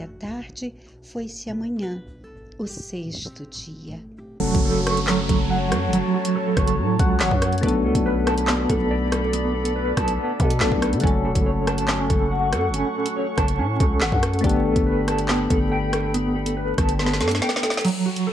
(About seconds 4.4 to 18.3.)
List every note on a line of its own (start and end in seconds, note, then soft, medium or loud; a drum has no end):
4.40 5.07 F#3 loud
4.40 7.58 F#3 medium
4.40 7.59 A3 medium
4.40 7.59 C#4 medium
4.40 7.60 F#4 medium
4.40 7.61 A4 medium
4.40 7.60 C#5 medium
4.40 7.60 A5 medium
4.40 downlifter medium
4.44 4.54 E1 loud
4.44 5.28 F#4 medium
4.55 4.99 F#1 loud
4.55 kick loud
4.55 closed hi-hat medium
4.65 5.93 A4 loud
4.87 6.14 C#6 medium
4.87 cross-stick loud
4.87 closed hi-hat medium
4.97 5.15 G1 loud
4.97 closed hi-hat medium
5.07 5.92 F#3 medium
5.07 snare loud
5.07 clap medium
5.13 5.28 F#1 loud
5.29 5.73 F#1 loud
5.29 5.71 F#4 medium
5.29 kick loud
5.29 closed hi-hat medium
5.50 6.78 F#5 medium
5.72 5.89 F#2 loud
5.72 6.13 F#4 medium
5.72 cross-stick loud
5.72 closed hi-hat medium
5.88 6.03 F#1 loud
5.93 6.77 F#3 loud
5.93 closed hi-hat medium
6.14 6.98 F#4 medium
6.25 closed hi-hat medium
6.36 7.63 A4 medium
6.57 6.80 F#1 loud
6.57 7.63 C#6 medium
6.57 kick loud
6.57 cross-stick loud
6.57 closed hi-hat medium
6.68 closed hi-hat medium
6.78 6.98 A2 loud
6.78 7.63 F#3 medium
6.99 7.22 C#2 loud
6.99 7.41 F#4 medium
6.99 7.19 F#5 medium
6.99 kick loud
6.99 closed hi-hat medium
7.20 7.31 G1 loud
7.20 7.40 C#5 medium
7.20 7.63 F#5 loud
7.20 snare loud
7.20 clap medium
7.20 closed hi-hat medium
7.31 7.62 F#2 loud
7.31 kick medium
7.41 7.63 F#4 medium
7.41 7.61 C#5 medium
7.41 cross-stick loud
7.41 closed hi-hat medium
7.53 closed hi-hat soft
7.58 10.56 A3 medium
7.58 closed hi-hat soft
7.63 7.86 B1 loud
7.63 10.57 B3 medium
7.63 8.47 B3 loud
7.63 10.57 D4 medium
7.63 10.58 F#4 medium
7.63 17.80 A4 medium
7.63 11.00 D5 medium
7.63 11.00 B5 medium
7.63 kick loud
7.63 closed hi-hat medium
7.67 10.59 A4 medium
7.67 closed hi-hat medium
7.84 7.95 C#2 loud
7.84 8.68 A4 medium
7.95 8.67 B1 loud
7.95 kick loud
7.95 closed hi-hat medium
8.06 9.33 B4 medium
8.27 9.55 A5 medium
8.27 cross-stick loud
8.27 closed hi-hat medium
8.38 closed hi-hat medium
8.47 9.32 B3 medium
8.47 snare loud
8.47 clap medium
8.70 9.93 B1 loud
8.70 9.11 A4 medium
8.70 kick loud
8.70 closed hi-hat medium
8.91 10.18 D5 medium
9.12 9.53 A4 medium
9.12 cross-stick loud
9.12 closed hi-hat medium
9.33 10.17 B3 loud
9.33 closed hi-hat medium
9.55 10.39 A4 medium
9.65 closed hi-hat medium
9.76 10.61 B4 medium
9.97 10.18 B1 loud
9.97 11.04 A5 medium
9.97 kick loud
9.97 cross-stick loud
9.97 closed hi-hat medium
10.08 closed hi-hat medium
10.18 11.04 B3 medium
10.40 10.63 B2 loud
10.40 10.81 A4 medium
10.40 kick loud
10.40 closed hi-hat medium
10.50 closed hi-hat medium
10.60 10.71 A1 loud
10.60 11.01 A3 medium
10.60 11.04 B3 medium
10.60 11.04 D4 medium
10.60 11.04 F#4 medium
10.60 11.05 A4 medium
10.60 11.04 D5 medium
10.60 snare loud
10.60 clap medium
10.60 closed hi-hat medium
10.72 10.94 B1 loud
10.72 kick medium
10.82 11.04 A4 medium
10.82 cross-stick loud
10.82 closed hi-hat medium
10.93 11.03 D3 loud
10.93 closed hi-hat medium
11.00 11.26 F#1 loud
11.00 14.39 F#3 medium
11.00 14.39 A3 medium
11.00 14.40 C#4 medium
11.00 11.88 C#4 loud
11.00 14.41 F#5 medium
11.00 14.41 C#6 medium
11.00 kick loud
11.00 closed hi-hat medium
11.05 14.41 F#4 medium
11.05 14.41 A4 medium
11.05 closed hi-hat medium
11.25 11.35 E1 loud
11.25 12.09 A4 medium
11.35 11.80 F#1 loud
11.35 kick loud
11.35 closed hi-hat medium
11.46 12.74 C#5 medium
11.67 12.95 A5 medium
11.67 cross-stick loud
11.67 closed hi-hat medium
11.78 11.96 G1 loud
11.78 closed hi-hat medium
11.88 12.73 C#4 medium
11.88 snare loud
11.88 clap medium
11.94 12.09 F#1 loud
12.10 12.54 F#1 loud
12.10 12.51 A4 medium
12.10 kick medium
12.10 closed hi-hat medium
12.31 13.59 F#5 loud
12.52 12.70 F#2 loud
12.52 12.94 A4 medium
12.52 cross-stick loud
12.52 closed hi-hat medium
12.68 12.84 F#1 loud
12.74 13.58 C#4 loud
12.74 closed hi-hat medium
12.95 13.79 A4 medium
13.06 closed hi-hat medium
13.16 14.44 C#5 loud
13.38 13.60 F#1 loud
13.38 14.44 A5 medium
13.38 kick loud
13.38 cross-stick loud
13.38 closed hi-hat medium
13.48 closed hi-hat medium
13.59 13.79 A2 loud
13.59 14.44 C#4 medium
13.80 14.03 C#2 loud
13.80 14.21 A4 medium
13.80 kick loud
13.80 closed hi-hat medium
14.01 14.12 G1 loud
14.01 14.44 F#5 loud
14.01 snare loud
14.01 clap medium
14.01 closed hi-hat medium
14.12 14.43 F#2 loud
14.12 kick loud
14.23 14.44 A4 medium
14.23 cross-stick loud
14.23 closed hi-hat medium
14.33 closed hi-hat soft
14.39 17.79 A3 medium
14.39 17.80 B3 medium
14.39 closed hi-hat soft
14.44 14.67 G1 loud
14.44 15.28 B3 loud
14.44 17.80 D4 medium
14.44 17.81 G4 medium
14.44 17.82 A4 medium
14.44 17.81 G5 medium
14.44 17.81 B5 medium
14.44 kick loud
14.44 closed hi-hat medium
14.49 closed hi-hat medium
14.65 14.75 A1 loud
14.65 15.49 A4 medium
14.76 15.47 G1 loud
14.76 kick loud
14.76 closed hi-hat medium
14.87 16.14 B4 loud
15.08 16.35 A5 medium
15.08 cross-stick loud
15.08 closed hi-hat medium
15.19 closed hi-hat medium
15.28 16.13 B3 medium
15.28 snare loud
15.28 clap medium
15.50 16.74 G1 loud
15.50 15.92 A4 medium
15.50 kick loud
15.50 closed hi-hat medium
15.72 16.99 G5 loud
15.93 16.34 A4 medium
15.93 cross-stick loud
15.93 closed hi-hat medium
16.14 16.98 B3 loud
16.14 closed hi-hat medium
16.36 17.19 A4 medium
16.46 closed hi-hat medium
16.57 17.85 B4 medium
16.78 17.22 G1 loud
16.78 17.85 A5 medium
16.78 kick loud
16.78 cross-stick loud
16.78 closed hi-hat medium
16.89 closed hi-hat medium
16.99 17.84 B3 medium
16.99 snare medium
17.06 snare medium
17.14 snare medium
17.21 17.41 G2 loud
17.21 17.62 A4 medium
17.21 snare medium
17.21 closed hi-hat medium
17.28 snare medium
17.28 closed hi-hat medium
17.35 snare medium
17.42 17.84 G5 medium
17.42 snare medium
17.42 closed hi-hat medium
17.49 snare medium
17.56 snare loud
17.63 17.84 A4 medium
17.63 snare medium
17.63 closed hi-hat medium
17.70 snare loud
17.70 closed hi-hat medium
17.77 snare loud
17.77 closed hi-hat medium
17.84 18.32 F#3 loud
17.84 closed hi-hat medium
17.84 crash loud
17.84 downlifter medium
17.88 closed hi-hat medium
18.06 18.32 F#4 medium
18.16 closed hi-hat medium
18.27 18.32 A4 loud